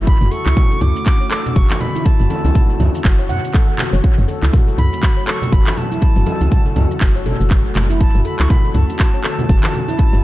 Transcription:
Already playing: F#1 A3
0.07 D3 C#4 F#4 B5, kick, shaker
0.21 F#1 F#4, mid tom, muted conga, shaker
0.31 A4 C#6, open hi-hat
0.46 C#2 E4, clap, muted conga, shaker
0.56 F#4, kick, low conga, shaker
0.71 A4, muted conga, shaker
0.81 C#2 D6, mid tom, open hi-hat
0.96 muted conga, shaker
1.06 F#4, kick, clap, shaker
1.21 C#5, shaker
1.31 A4, clap, open hi-hat, muted conga
1.46 low conga, shaker
1.55 F#1 F#4 C#6, kick, muted conga, high conga, shaker
1.70 A4, clap, high conga, shaker
1.80 B5, open hi-hat, muted conga, low conga
1.95 E4, high conga, shaker
2.05 A5, kick, shaker
2.20 F#1 F#4, mid tom, muted conga, shaker
2.30 A4, open hi-hat, high conga
2.44 C#2 E4, open hi-hat, muted conga, high conga, shaker
2.55 F#4, kick, low conga, shaker
2.69 A4, muted conga, shaker
2.80 C#2, mid tom, open hi-hat, high conga
2.95 muted conga, shaker
3.04 F#1 F#4, kick, clap, shaker
3.19 C#5, shaker
3.29 F#2 F#5, open hi-hat, muted conga, low conga
3.44 shaker
3.54 A4, kick, clap, muted conga, shaker
3.68 A4, shaker
3.78 F#4, clap, open hi-hat, muted conga, low conga
3.93 F#1 C#5, high conga, shaker
4.04 C#3 F#3 A3, kick, shaker
4.18 F#1 F#4, mid tom, muted conga, shaker
4.28 A4, open hi-hat
4.43 C#2 E4, clap, muted conga, shaker
4.53 F#4, kick, low conga, shaker
4.67 A4, muted conga, shaker
4.78 C#2 B5, mid tom, open hi-hat
4.93 muted conga, shaker
5.03 F#4, kick, clap, shaker
5.17 C#5, shaker
5.27 A4 C#6, clap, open hi-hat, muted conga
5.42 low conga, shaker
5.52 F#1 F#4 B5, kick, muted conga, high conga, shaker
5.67 A4, clap, high conga, shaker
5.77 A5, open hi-hat, muted conga, low conga
5.92 E4, high conga, shaker
6.02 kick, shaker
6.16 F#1 F#4, mid tom, muted conga, shaker
6.26 A4, open hi-hat, high conga
6.41 C#2 E4, open hi-hat, muted conga, high conga, shaker
6.51 F#4, kick, low conga, shaker
6.66 A4, muted conga, shaker
6.76 C#2, mid tom, open hi-hat, high conga
6.91 muted conga, shaker
7.01 F#1 F#4, kick, clap, shaker
7.16 C#5, shaker
7.26 A4, open hi-hat, muted conga, low conga
7.40 F#1, shaker
7.50 F#4, kick, clap, muted conga, shaker
7.65 A4, shaker
7.75 F#1, clap, open hi-hat, muted conga, low conga
7.90 E4, high conga, shaker
8.00 D3 C#4 A5, kick, shaker
8.15 F#1 F#4, mid tom, muted conga, shaker
8.25 A4 B5, open hi-hat
8.39 C#2 E4 C#6, clap, muted conga, shaker
8.49 F#4 B5, kick, low conga, shaker
8.65 A4, muted conga, shaker
8.74 C#2 A5, mid tom, open hi-hat
8.89 muted conga, shaker
8.99 F#4, kick, clap, shaker
9.14 C#5, shaker
9.24 A4, clap, open hi-hat, muted conga
9.39 low conga, shaker
9.49 F#1 F#4, kick, muted conga, high conga, shaker
9.63 A4, clap, high conga, shaker
9.74 open hi-hat, muted conga, low conga
9.88 E4, high conga, shaker
9.99 kick, shaker
10.13 F#1 F#4, mid tom, muted conga, shaker

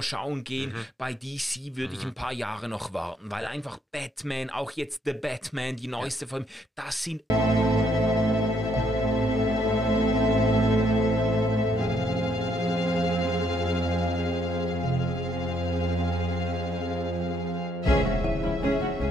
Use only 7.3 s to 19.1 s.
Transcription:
Already playing: A1 A2 C4 A4 C5 E5
8.74 A1 A2 C4 A4 C5 E5
11.79 F1 F2 C4 G#4 C5 F5
14.82 F1 F2 C4 G#4 C5 F5
17.85 C#2 C#4 G#4 C#5 E5, taiko, impact
18.05 C#2 C#4 F#4
18.24 E4 E5
18.43 C#2 C#4 E4
18.62 C#2 C#4 G#4
18.81 C#2 C#4 F#4
19.00 C#2 C#4 G#4, taiko

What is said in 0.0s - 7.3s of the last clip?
schauen gehen. Mhm. Bei DC würde mhm. ich ein paar Jahre noch warten, weil einfach Batman, auch jetzt The Batman, die neueste ja. Film, das sind